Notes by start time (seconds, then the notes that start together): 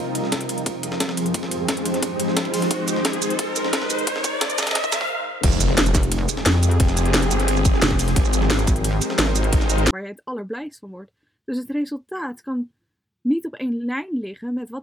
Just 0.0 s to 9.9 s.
Already playing: F3 C4 F4 G4 G#4 A#4 D#5, riser
0.00 F3
0.14 C5, closed hi-hat, ride
0.24 snare
0.32 kick, snare, closed hi-hat, ride
0.38 G#3, closed hi-hat
0.43 D#4
0.49 closed hi-hat, ride
0.58 closed hi-hat
0.66 kick, closed hi-hat, ride
0.83 closed hi-hat, ride
0.92 snare
1.00 kick, snare, closed hi-hat, ride
1.09 snare
1.17 closed hi-hat, ride
1.26 closed hi-hat
1.34 kick, closed hi-hat, ride
1.43 snare
1.51 closed hi-hat, ride
1.68 kick, snare, closed hi-hat, ride
1.77 closed hi-hat
1.85 closed hi-hat, ride
1.94 snare, closed hi-hat
2.03 kick, closed hi-hat, ride
2.20 closed hi-hat, ride
2.28 snare
2.37 kick, snare, closed hi-hat, ride
2.45 ride
2.54 closed hi-hat, open hi-hat
2.62 snare, closed hi-hat
2.71 G#3 D#4 A#4 C5, kick, closed hi-hat, ride
2.88 closed hi-hat, ride, shaker
2.96 snare
3.05 kick, snare, closed hi-hat, ride
3.13 closed hi-hat
3.22 closed hi-hat, ride, shaker
3.30 closed hi-hat
3.39 kick, closed hi-hat, ride
3.56 closed hi-hat, ride, shaker
3.64 snare
3.73 kick, snare, closed hi-hat, ride
3.82 snare
3.90 closed hi-hat, ride, shaker
3.99 closed hi-hat
4.07 kick, closed hi-hat, ride
4.16 snare
4.24 kick, closed hi-hat, ride, shaker
4.41 kick, snare, closed hi-hat, ride
4.50 closed hi-hat, shaker
4.58 kick, snare, closed hi-hat, ride, shaker
4.63 snare, ride
4.67 snare, closed hi-hat, ride
4.71 snare, ride
4.75 kick, snare, closed hi-hat, ride
4.84 kick, shaker
4.92 kick, snare, closed hi-hat, ride, shaker
5.01 kick, snare
5.43 F1 F3 C4 G4 G#4, kick, closed hi-hat, ride, crash, impact
5.52 shaker
5.61 closed hi-hat, ride, shaker
5.69 snare
5.78 snare, closed hi-hat, ride
5.86 closed hi-hat, shaker
5.95 F1, kick, snare, closed hi-hat, ride, shaker
6.03 closed hi-hat
6.12 closed hi-hat, ride
6.29 closed hi-hat, ride, shaker
6.37 snare
6.46 F2, snare, closed hi-hat, ride
6.54 snare
6.63 closed hi-hat, ride, shaker
6.71 closed hi-hat
6.80 F1, kick, closed hi-hat, ride
6.88 snare, shaker
6.97 closed hi-hat, ride, shaker
7.05 closed hi-hat
7.14 snare, closed hi-hat, ride
7.22 closed hi-hat, shaker
7.31 G1, closed hi-hat, ride, shaker
7.40 snare, closed hi-hat
7.48 closed hi-hat, ride
7.57 shaker
7.65 kick, closed hi-hat, ride, shaker
7.74 snare
7.82 F1, snare, closed hi-hat, ride
7.91 kick, snare, ride
7.99 closed hi-hat, open hi-hat, shaker
8.08 snare, closed hi-hat
8.16 G#1 G#3 D#4 G4 A#4 C5, kick, closed hi-hat, ride
8.25 shaker
8.33 closed hi-hat, ride, shaker
8.42 snare
8.50 snare, closed hi-hat, ride
8.59 closed hi-hat, shaker
8.67 G#1, kick, closed hi-hat, ride, shaker
8.76 closed hi-hat
8.80 F5, closed hi-hat, ride
9.02 closed hi-hat, ride, shaker
9.10 snare
9.19 G#1, snare, closed hi-hat, ride
9.27 snare
9.36 closed hi-hat, ride, shaker
9.44 closed hi-hat
9.53 G#1, kick, closed hi-hat, ride
9.61 snare, shaker
9.70 closed hi-hat, ride, shaker
9.78 closed hi-hat
9.87 snare, closed hi-hat, ride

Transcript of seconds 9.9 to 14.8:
waar jij het allerblijst van wordt. Dus het resultaat kan niet op één lijn liggen met wat